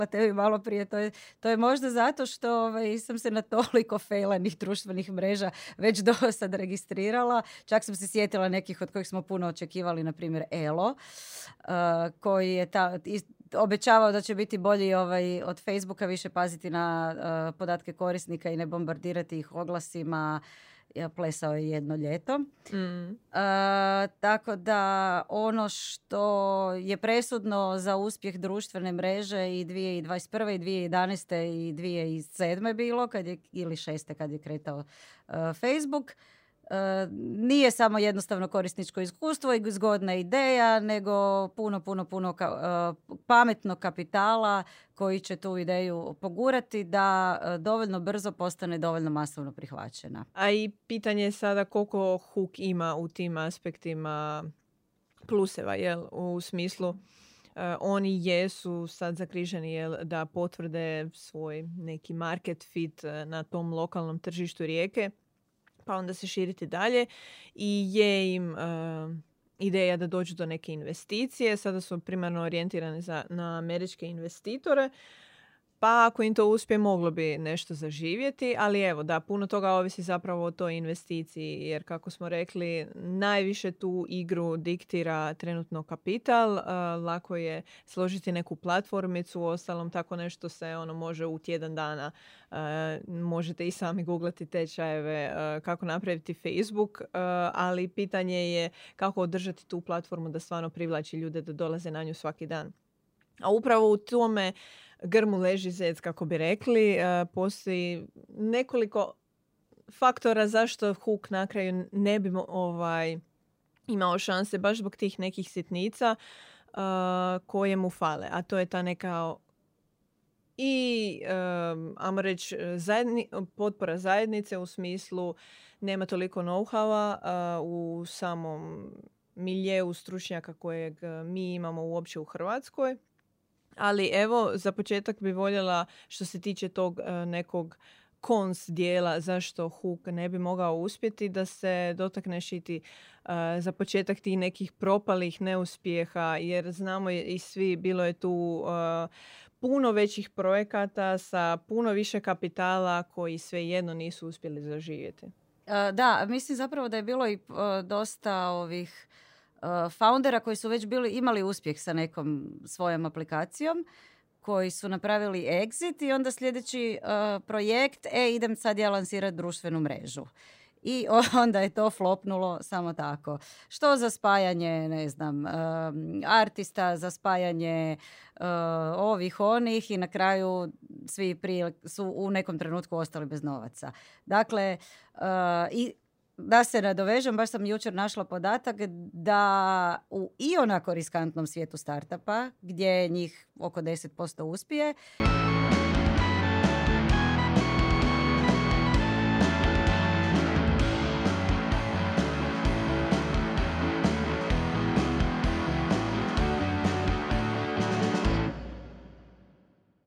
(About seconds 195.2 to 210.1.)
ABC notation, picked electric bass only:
X:1
M:4/4
L:1/8
Q:1/4=129
K:A
V:1 name="Picked electric bass" clef=bass
A,,,2 E,,2 F,,2 D,,2 | E,,,2 B,,,2 D,,2 B,,,2 | A,,,2 E,,2 F,,2 E,,2 | A,,, D,, F,,2 A,, F,, D,,2 |
A,,, C,, D,,2 E,,2 ^D,,2 | E,,, A,,, C,,2 E,, C,, A,,,2 | D,, F,, F,,2 A,,2 A,,2 | A,,, z6 z |]